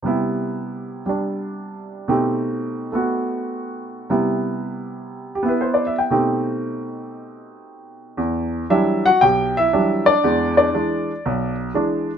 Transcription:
X:1
M:4/4
L:1/16
Q:"Swing" 1/4=118
K:Em
V:1 name="Grand piano"
z16 | z16 | z8 z2 G B c d e g | z16 |
z4 [Ee]2 [Ff]2 [Gg]2 [Ee]4 [Dd]2- | [Dd]2 [Dd]8 z6 |]
V:2 name="Grand piano" clef=bass
[C,G,B,E]8 [G,D]8 | [B,,A,C^DG]6 [A,B,F]8- [A,B,F]2 | [C,G,B,E]8- [C,G,B,E]2 [B,E]6 | [B,,A,C^DG]16 |
E,,4 [E,F,G,D]2 z2 B,,,4 [E,F,G,D]2 z2 | [E,,^G,]4 [E,G,D]2 z2 B,,,4 [E,G,D]2 z2 |]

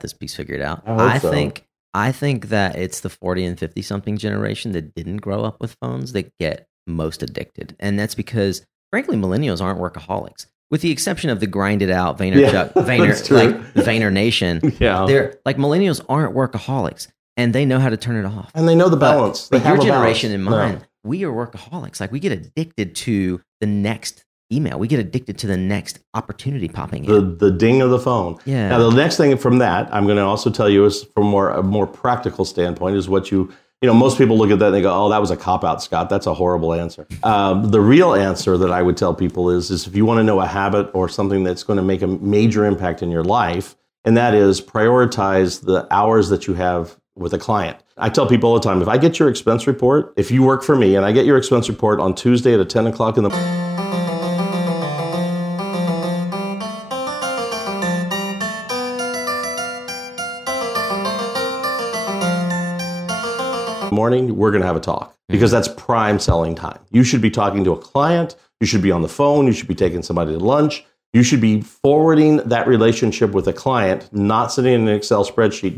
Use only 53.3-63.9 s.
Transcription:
X:1
M:12/8
L:1/16
Q:3/8=68
K:F
V:1 name="Harpsichord"
A16- A6 z2 | z2 f2 g2 a2 b2 a2 g2 f e d e f2 g2 f2 | e2 d2 c2 B2 d2 e2 f2 a2 g2 f6 |]
V:2 name="Harpsichord" clef=bass
F,3 G, F, E, F, G, F, E, D, E, F,3 G, F, E, F,2 G,2 A,2 | C D C B, A, G, F,2 G,2 A,2 =B,12 | C B, A, G, A, B, C3 B, A, G, F,6 A, B, C B, A, G, |]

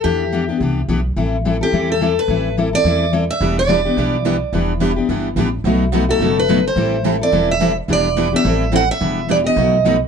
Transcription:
X:1
M:4/4
L:1/8
Q:"Swing" 1/4=214
K:Em
V:1 name="Steel-string acoustic guitar"
G4 z4 | z3 G2 A2 B- | B2 z d3 z e- | e d6- d- |
d z6 z | z3 A2 B2 c- | c2 z d2 e2 z | d3 e3 f e- |
e2 d ^d4 z |]
V:2 name="Steel-string acoustic guitar"
z8 | z8 | z8 | [E,G,DEB] z [E,G,DEB] z [E,G,DEB] z [E,G,DEB] z |
[E,G,DEB] z [E,G,DEB] z [E,G,DEB] z [E,G,DEB] z | [B,,F,A,^DFB] z [B,,F,A,DFB] z [B,,F,A,DFB] z [B,,F,A,DFB] z | [E,G,CEA] z [E,G,CEA] z [E,G,CEA] z [E,G,CEA] z | [E,G,DEB] z [E,G,DEB] z [E,G,CEA] z [E,G,CEA] z |
[E,G,DEB] z [E,G,DEB] z [B,,F,A,^DFB] z [B,,F,A,DFB] z |]
V:3 name="Steel-string acoustic guitar"
[E,B,DG] z [E,B,DG] [B,DG] [E,B,DG] z [E,B,DG] z | [E,G,CEA] z [E,G,CEA] [CEA] [E,G,CEA] z [E,G,CEA] z | [E,G,CEA] z [E,G,CEA] [CEA] [E,G,CEA] z [E,G,CEA] z | [E,B,DG] z [E,B,DG] [B,DG] [E,B,DG] z [E,B,DG] z |
[E,B,DG] z [E,B,DG] [B,DG] [E,B,DG] z [E,B,DG] z | [B,,F,A,^DF] z [B,,F,A,DF] [A,DF] [B,,F,A,DF] z [B,,F,A,DF] z | [E,G,CEA] z [E,G,CEA] [CEA] [E,G,CEA] z [E,G,CEA] z | [E,B,DG] z [E,B,DG] [B,DG] [E,G,CEA] z [E,G,CEA] z |
[E,B,DG] z [E,B,DG] [B,DG] [B,,F,A,^DF] z [B,,F,A,DF] z |]
V:4 name="Upright bass" clef=bass
E,,4 C,,2 B,,,2 | A,,,4 E,,4 | A,,,4 E,,4 | E,,,4 B,,,4 |
E,,,4 G,,,2 A,,,2 | B,,,4 F,,,4 | A,,,4 E,,,4 | E,,,4 A,,,4 |
E,,,4 B,,,4 |]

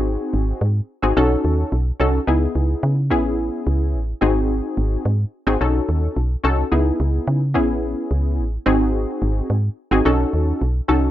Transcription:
X:1
M:4/4
L:1/16
Q:1/4=108
K:G#phr
V:1 name="Analog polysynth"
[^B,DFG]4 z3 [B,DFG] [CDFA]4 z2 [CDFA] z | [B,DEG]4- [B,DEG] z [B,CEG]6 z2 [^B,DFG]2- | [^B,DFG]4 z3 [B,DFG] [CDFA]4 z2 [CDFA] z | [B,DEG]4- [B,DEG] z [B,CEG]6 z2 [^B,DFG]2- |
[^B,DFG]4 z3 [B,DFG] [CDFA]4 z2 [CDFA] z |]
V:2 name="FM bass" clef=bass
G,,,2 G,,,2 G,,2 z G,,, B,,,2 D,,2 B,,,2 ^B,,,2 | C,,2 C,,2 C,2 A,,,4 C,,2 A,,,2 G,,,2- | G,,,2 G,,,2 G,,2 z G,,, B,,,2 D,,2 B,,,2 ^B,,,2 | C,,2 C,,2 C,2 A,,,4 C,,2 A,,,2 G,,,2- |
G,,,2 G,,,2 G,,2 z G,,, B,,,2 D,,2 B,,,2 ^B,,,2 |]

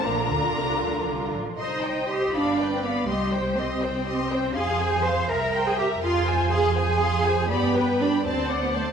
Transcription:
X:1
M:6/8
L:1/16
Q:3/8=81
K:Bb
V:1 name="Violin section"
b8- b2 z2 | [K:Cm] c'2 g2 c'2 =b2 g2 b2 | c'2 g2 c'2 g2 c'2 g2 | c'2 a2 c'2 b2 g2 b2 |
c'2 a2 c'2 a2 c'2 a2 | =b2 g2 b2 =a2 ^f2 a2 |]
V:2 name="Violin section"
[FB]8- [FB]2 z2 | [K:Cm] e2 c2 e2 f2 d2 f2 | e2 c2 e2 c2 e2 c2 | f2 a2 f2 =e2 g2 e2 |
f2 a2 f2 a2 f2 a2 | d2 =B2 d2 d2 c2 d2 |]
V:3 name="Viola section"
[D,D]8- [D,D]2 z2 | [K:Cm] c2 e2 c2 d2 =B2 d2 | G2 c2 G2 c2 G2 c2 | A2 c2 A2 B2 c2 B2 |
A2 c2 A2 c2 A2 c2 | G2 =B2 G2 c2 d2 c2 |]
V:4 name="Cello section"
B,,2 D,2 C,2 F,2 D,2 F,2 | [K:Cm] E4 G2 D3 C =B,2 | G,4 C2 C6 | A4 c2 B3 A G2 |
F4 A2 A6 | =B,4 D2 C3 B, =A,2 |]
V:5 name="Double bass section" clef=bass
B,,,2 D,,2 C,,2 D,,2 C,,2 A,,,2 | [K:Cm] C,,6 G,,,6 | C,,12 | F,,6 C,,6 |
F,,12 | G,,6 D,,6 |]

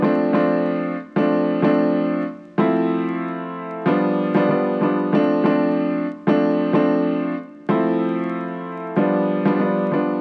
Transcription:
X:1
M:4/4
L:1/16
Q:"Swing 16ths" 1/4=94
K:Ddor
V:1 name="Upright piano"
[F,A,CD]2 [F,A,CD]4 z [F,A,CD]3 [F,A,CD]4 z2 | [F,A,CE]8 [F,G,B,D]3 [F,G,B,D] [F,G,B,D]2 [F,G,B,D]2 | [F,A,CD]2 [F,A,CD]4 z [F,A,CD]3 [F,A,CD]4 z2 | [F,A,CE]8 [F,G,B,D]3 [F,G,B,D] [F,G,B,D]2 [F,G,B,D]2 |]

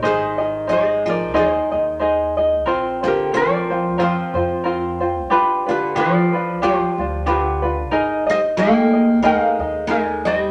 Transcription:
X:1
M:4/4
L:1/16
Q:"Swing" 1/4=91
K:Ablyd
V:1 name="Ukulele"
[Ac]4 [ce]2 [Bd]2 [Ac]4 z4 | z2 [GB]2 [Bd]4 [Fc]6 z2 | z2 [G=B]2 [Bd]4 [Gc]4 [GB]3 z | z2 [ce]2 [eg]4 [Bf]4 [Bd]2 [ce]2 |]
V:2 name="Ukulele"
[EAce]2 [EAe]2 [EAce]2 [EA]2 [EAce]2 [EAe]2 [EAce]2 [EAe]2 | [CFBc]2 [CFc]2 [CFBc]2 [CFc]2 [CFBc]2 [CFc]2 [CFBc]2 [CFc]2 | [DFG=B]2 [DFB]2 [DFGB]2 [DFB]2 [DFG]2 [DF]2 [DFGB]2 [DFB]2 | [EABe]2 [Ee]2 [EABe]2 [EAe]2 [EABe]2 [EAe]2 [EAB]2 [Ee]2 |]
V:3 name="Steel-string acoustic guitar" clef=bass
E,4 A,2 F,2 E,4 z4 | z2 D,2 F,4 F,6 z2 | z2 D,2 F,4 F,4 D,3 z | z2 G,2 B,4 A,4 A,2 G,2 |]
V:4 name="Upright bass" clef=bass
A,,,8 E,,2 E,,6 | B,,,8 F,,2 F,,6 | G,,,8 D,,2 D,,6 | A,,,8 E,,2 E,,6 |]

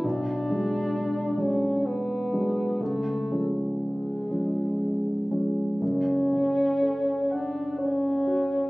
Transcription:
X:1
M:3/4
L:1/8
Q:1/4=61
K:F#m
V:1 name="French horn"
D3 C B,2 | A, z G,3 z | C3 D C2 |]
V:2 name="Grand piano" clef=bass
B,,, [F,G,D]2 [F,G,D]2 [F,G,D] | C,, [^E,G,C]2 [E,G,C]2 [E,G,C] | [F,,,F,,] C, A f c F |]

